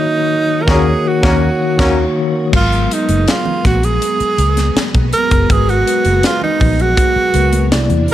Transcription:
Already playing: tine electric piano D#3 A#3 F#4 C#5, tenor saxophone D#4, string machine A#4 F#5 C#6 D#6
0.63 tine electric piano D#3 A#3, tenor saxophone A#4
0.67 fingered electric bass D#2, trombone section F#3 A#3 C#4, clean electric guitar C#4 A#4, tenor saxophone G#4, tine electric piano C#5, kick, snare
0.74 tine electric piano F#4
1.08 tenor saxophone F#4
1.21 fingered electric bass D#2, tine electric piano D#3 A#3 C#5, trombone section F#3 A#3 C#4, clean electric guitar C#4 A#4, kick, snare
1.30 tine electric piano F#4
1.77 fingered electric bass D#2, tine electric piano D#3 A#3 C#5, trombone section F#3 A#3 C#4, clean electric guitar C#4 A#4, kick, snare, crash
1.86 tine electric piano F#4
2.52 fingered electric bass G#1, string machine F#3 B3 G#4 A#5, tine electric piano F#3 G#3 B3 A#4, kick, crash, muted conga, low conga
2.56 tenor saxophone F4
2.72 closed hi-hat
2.91 tenor saxophone D#4, closed hi-hat, muted conga
3.09 fingered electric bass F#1, closed hi-hat, high conga
3.27 tenor saxophone F4, snare, closed hi-hat, muted conga
3.45 low conga
3.65 fingered electric bass A#1, tenor saxophone F#4, kick, snare, closed hi-hat, muted conga, high conga, low conga
3.83 tenor saxophone G#4, closed hi-hat
4.01 closed hi-hat, muted conga
4.20 muted fingered electric bass stroke, closed hi-hat
4.38 fingered electric bass C#2, closed hi-hat, muted conga
4.57 snare, closed hi-hat, high conga
4.75 muted fingered electric bass stroke, snare, closed hi-hat, muted conga, high conga
4.94 fingered electric bass B1, kick, closed hi-hat, high conga
5.13 tenor saxophone A#4, closed hi-hat, muted conga
5.31 fingered electric bass F#1, kick, closed hi-hat
5.48 fingered electric bass G#1, tine electric piano G#3 F#4 A#4 B4, tenor saxophone G#4, kick, closed hi-hat, muted conga, low conga
5.69 tenor saxophone F#4, closed hi-hat
5.87 closed hi-hat
6.05 fingered electric bass F#1, closed hi-hat, high conga
6.23 tenor saxophone F4, snare, closed hi-hat
6.42 tenor saxophone D#4, low conga
6.60 fingered electric bass A#1, kick, open hi-hat, muted conga, low conga
6.80 tenor saxophone F#4, closed hi-hat
6.97 kick, closed hi-hat, muted conga
7.16 muted fingered electric bass stroke
7.34 fingered electric bass C#2, tine electric piano G#3 F#4 A#4 B4, closed hi-hat, muted conga
7.53 closed hi-hat, high conga
7.71 fingered electric bass C2, tine electric piano C3 A#3 E4 D5, string machine D3 A#3 C4 E4, snare, closed hi-hat, muted conga, high conga
7.90 fingered electric bass E2, closed hi-hat, high conga
8.08 open hi-hat, muted conga

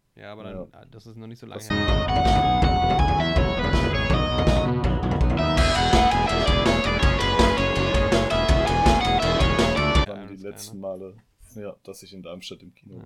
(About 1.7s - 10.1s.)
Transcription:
Already playing: clean electric guitar F#3 B3 D#4 F#4
1.70 fingered electric bass G#2, overdriven electric guitar D#5
1.86 fingered electric bass G#1, clean electric guitar F#3, kick, floor tom
2.05 fingered electric bass G#1, clean electric guitar B3, overdriven electric guitar F#5
2.16 floor tom
2.24 fingered electric bass G#1, clean electric guitar D#4, kick, snare
2.35 floor tom
2.42 fingered electric bass B1, clean electric guitar G#4
2.61 fingered electric bass E1, clean electric guitar F#3, overdriven electric guitar F#5, kick, floor tom
2.79 fingered electric bass E1, clean electric guitar B3
2.90 floor tom
2.99 fingered electric bass E1, clean electric guitar F#3, overdriven electric guitar G#5, kick
3.08 floor tom
3.17 fingered electric bass E2, clean electric guitar E4, overdriven electric guitar E5
3.35 fingered electric bass E1, clean electric guitar F#3, overdriven electric guitar C#5, kick, floor tom
3.55 fingered electric bass E1, clean electric guitar B3
3.59 overdriven electric guitar B4
3.64 floor tom
3.71 fingered electric bass E1, clean electric guitar E4, kick, snare
3.83 floor tom
3.90 fingered electric bass G#1, clean electric guitar G#4
3.95 overdriven electric guitar C#5
4.09 fingered electric bass B1, clean electric guitar F#3, kick, floor tom
4.14 overdriven electric guitar D#5
4.29 fingered electric bass B1, clean electric guitar F#3
4.38 floor tom
4.46 fingered electric bass B1, clean electric guitar F#3, kick, snare, mid tom
4.56 floor tom
4.65 fingered electric bass B2, clean electric guitar B3
4.84 fingered electric bass B1, clean electric guitar F#3, kick, floor tom
5.03 fingered electric bass B1, clean electric guitar F#3, mid tom
5.11 floor tom
5.21 fingered electric bass B1, clean electric guitar B3, kick
5.30 floor tom
5.39 fingered electric bass D#2, clean electric guitar D#4, overdriven electric guitar E5
5.56 fingered electric bass E1, clean electric guitar E3 B3 E4 G#4, overdriven electric guitar E5, kick, crash
5.75 fingered electric bass E1, overdriven electric guitar F#5, ride
5.92 fingered electric bass E1, clean electric guitar E3 B3 E4 G#4, kick, snare, ride
6.10 fingered electric bass E1, clean electric guitar B3 E4 G#4, overdriven electric guitar G#5, ride
6.28 fingered electric bass E1, overdriven electric guitar E5, ride
6.38 snare
6.46 fingered electric bass E1, clean electric guitar E4 G#4, overdriven electric guitar D5, kick, ride
6.50 clean electric guitar B3
6.66 fingered electric bass E1, overdriven electric guitar C#5, snare, ride
6.84 fingered electric bass E1, clean electric guitar B3 E4 G#4, overdriven electric guitar D5, ride
7.00 fingered electric bass F#1, clean electric guitar F#3 G#3 C#4 G#4, overdriven electric guitar C#5, kick, ride
7.19 fingered electric bass F#1, overdriven electric guitar B4, ride
7.39 fingered electric bass F#1, clean electric guitar F#3 G#3 C#4 G#4, kick, snare, ride
7.57 fingered electric bass F#1, clean electric guitar G#3 C#4 G#4, overdriven electric guitar C#5, ride
7.75 fingered electric bass F#1, ride
7.94 fingered electric bass F#1, clean electric guitar G#3 C#4 G#4, kick, ride
8.12 fingered electric bass F#1, snare, ride
8.30 fingered electric bass E1, clean electric guitar E3 B3 C#4 G#4, overdriven electric guitar E5, ride
8.47 fingered electric bass E1, clean electric guitar E3 B3 C#4 G#4, kick, ride
8.67 fingered electric bass E1, overdriven electric guitar G#5, ride
8.84 fingered electric bass E1, clean electric guitar E3 B3 C#4 G#4, kick, snare, ride
9.01 fingered electric bass E1, clean electric guitar C#4 G#4, overdriven electric guitar F#5, ride
9.06 clean electric guitar B3
9.20 fingered electric bass E1, overdriven electric guitar E5, ride
9.39 fingered electric bass E1, clean electric guitar B3 C#4 G#4, overdriven electric guitar C#5, kick, ride
9.59 fingered electric bass E1, snare, ride
9.76 fingered electric bass D2, clean electric guitar E3 A3 D4 A4, overdriven electric guitar D5, ride
9.94 fingered electric bass D2, clean electric guitar E3 A3 D4 A4, overdriven electric guitar D5, kick, ride

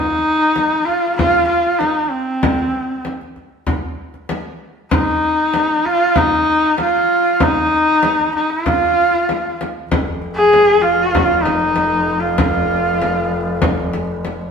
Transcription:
Already playing: horsehead fiddle D#4
0.56 frame drum
0.72 frame drum
0.85 horsehead fiddle F4, frame drum
1.17 horsehead fiddle F4, frame drum
1.48 horsehead fiddle F4
1.65 frame drum
1.79 horsehead fiddle D#4, frame drum
2.10 horsehead fiddle C4
2.43 frame drum
3.05 frame drum
3.21 frame drum
3.36 frame drum
3.67 frame drum
4.14 frame drum
4.29 frame drum
4.91 horsehead fiddle D#4, frame drum
5.54 frame drum
5.70 frame drum
5.85 horsehead fiddle F4, frame drum
6.16 horsehead fiddle D#4, frame drum
6.63 frame drum
6.78 horsehead fiddle F4, frame drum
7.40 horsehead fiddle D#4, frame drum
8.03 frame drum
8.19 frame drum
8.34 horsehead fiddle D#4, frame drum
8.50 horsehead fiddle F4
8.66 frame drum
9.13 frame drum
9.29 frame drum
9.61 frame drum
9.90 double bass F1, frame drum
10.22 frame drum
10.36 horsehead fiddle G#4
10.53 frame drum
10.81 horsehead fiddle F4, frame drum
11.15 frame drum
11.43 horsehead fiddle D#4, frame drum
11.76 frame drum
12.07 frame drum
12.20 horsehead fiddle F4
12.38 frame drum
12.71 frame drum
13.02 frame drum
13.32 frame drum
13.62 frame drum
13.94 frame drum
14.25 frame drum

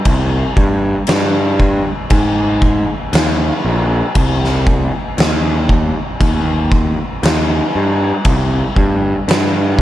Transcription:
0.05 picked electric bass C2, kick, crash
0.57 picked electric bass G2, kick
1.07 picked electric bass G2, snare, crash
1.60 kick
2.10 picked electric bass G#2, kick, crash
2.62 kick
3.13 picked electric bass D#2, snare, crash
3.64 picked electric bass A#1
4.15 picked electric bass C2, kick, crash
4.44 snare
4.67 kick
5.18 picked electric bass D#2, snare, crash
5.69 kick
6.21 picked electric bass D#2, kick, crash
6.72 kick
7.23 picked electric bass D#2, snare, crash
7.75 picked electric bass G2
8.25 picked electric bass C2, kick, crash
8.76 picked electric bass G2, kick
9.28 picked electric bass G2, snare, crash

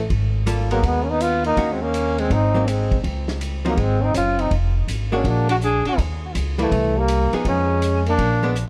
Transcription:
0.10 upright bass G#1, kick, ride
0.46 hollow-body jazz guitar G3 A#3 F4 A4, hi-hat pedal, ride
0.71 alto saxophone F#3, hollow-body jazz guitar G#3 B3 F#4 A#4, trombone A#3, ride
0.83 upright bass D#2, alto saxophone G#3, trombone B3, kick, ride
1.03 alto saxophone A#3, trombone C#4
1.10 alto saxophone B3, trombone D#4
1.20 alto saxophone B3, trombone F4, hi-hat pedal, ride
1.44 alto saxophone A#3, trombone D#4, ride
1.57 upright bass D#2, hollow-body jazz guitar D#3 A#3 C#4 F#4, kick, ride
1.72 alto saxophone G#3, trombone C4
1.82 alto saxophone A#3, trombone C#4
1.94 hi-hat pedal, ride
2.18 alto saxophone G#3, trombone C4, ride
2.30 upright bass G#1, alto saxophone C4, trombone D#4, kick, ride
2.54 hollow-body jazz guitar F#3 A#3 C4
2.68 alto saxophone G#3, trombone C4, hi-hat pedal, ride
2.91 upright bass C2, kick, ride
3.04 upright bass C#2, kick, ride
3.28 snare
3.41 hi-hat pedal, ride
3.65 hollow-body jazz guitar F3 C4 D#4, alto saxophone F#3, trombone A#3, ride
3.77 upright bass G#1, alto saxophone G#3, trombone C4, kick, ride
4.01 alto saxophone C4, trombone D#4
4.14 upright bass F#1, alto saxophone C#4, trombone F4, hi-hat pedal, ride
4.38 alto saxophone C4, trombone D#4, ride
4.51 upright bass F1, kick, ride
4.87 upright bass G#1, hi-hat pedal, ride
5.12 hollow-body jazz guitar G#3 D4 F#4, alto saxophone A#3, trombone C#4
5.23 upright bass A#1, alto saxophone A#3, kick, ride
5.28 trombone D4
5.49 alto saxophone D4, trombone F#4, ride
5.61 alto saxophone D4, trombone G#4, hi-hat pedal
5.85 alto saxophone D4, trombone F#4, muted upright bass stroke, ride
5.98 upright bass D#2, kick, ride
6.35 upright bass C#2, hi-hat pedal, ride
6.58 alto saxophone E3, hollow-body jazz guitar G3 A#3 E4, trombone A3, ride
6.71 upright bass C2, kick, ride
6.97 alto saxophone G3, trombone A#3
7.08 hi-hat pedal, ride
7.32 hollow-body jazz guitar F3 B3 D#4 G#4, muted upright bass stroke, ride
7.45 upright bass F2, alto saxophone G#3, trombone C#4, kick, ride
7.82 hi-hat pedal, ride
8.06 alto saxophone A#3, trombone D4, ride
8.18 upright bass A#1, kick, ride
8.43 hollow-body jazz guitar G#3 B3 D4
8.55 hi-hat pedal

